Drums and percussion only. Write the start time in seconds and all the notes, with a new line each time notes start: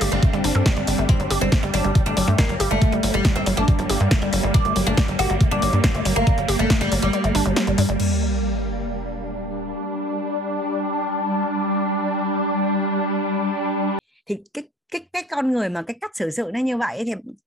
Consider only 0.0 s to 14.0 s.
0.01 open hi-hat
0.12 closed hi-hat
0.23 kick, closed hi-hat
0.33 closed hi-hat
0.44 open hi-hat
0.55 closed hi-hat
0.66 kick, snare, closed hi-hat
0.77 closed hi-hat
0.87 open hi-hat
0.98 closed hi-hat
1.09 kick, closed hi-hat
1.20 closed hi-hat
1.31 open hi-hat
1.52 kick, snare, closed hi-hat
1.63 closed hi-hat
1.74 open hi-hat
1.84 closed hi-hat
1.95 kick, closed hi-hat
2.06 closed hi-hat
2.17 open hi-hat
2.28 closed hi-hat
2.38 kick, snare, closed hi-hat
2.49 closed hi-hat
2.60 open hi-hat
2.71 closed hi-hat
2.82 kick, closed hi-hat
2.92 closed hi-hat
3.03 open hi-hat
3.14 closed hi-hat
3.25 kick, snare, closed hi-hat
3.36 closed hi-hat
3.46 open hi-hat
3.57 closed hi-hat
3.68 kick, closed hi-hat
3.79 closed hi-hat
3.90 open hi-hat
4.00 closed hi-hat
4.11 kick, snare, closed hi-hat
4.22 closed hi-hat
4.33 open hi-hat
4.43 closed hi-hat
4.54 kick, closed hi-hat
4.65 closed hi-hat
4.76 open hi-hat
4.87 closed hi-hat
4.97 kick, snare, closed hi-hat
5.08 closed hi-hat
5.19 open hi-hat
5.30 closed hi-hat
5.41 kick, closed hi-hat
5.51 closed hi-hat
5.62 open hi-hat
5.73 closed hi-hat
5.84 kick, snare, closed hi-hat
5.95 closed hi-hat
6.05 open hi-hat
6.16 closed hi-hat
6.27 kick, closed hi-hat
6.38 closed hi-hat
6.49 open hi-hat
6.59 closed hi-hat
6.70 kick, snare, closed hi-hat
6.81 snare, closed hi-hat
6.92 open hi-hat
7.02 closed hi-hat
7.13 closed hi-hat
7.24 closed hi-hat
7.35 open hi-hat
7.46 closed hi-hat
7.56 snare, closed hi-hat
7.67 closed hi-hat
7.78 open hi-hat
7.89 closed hi-hat
8.00 crash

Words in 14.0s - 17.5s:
Thì cái cái cái con người mà cái cách xử sự nó như vậy thì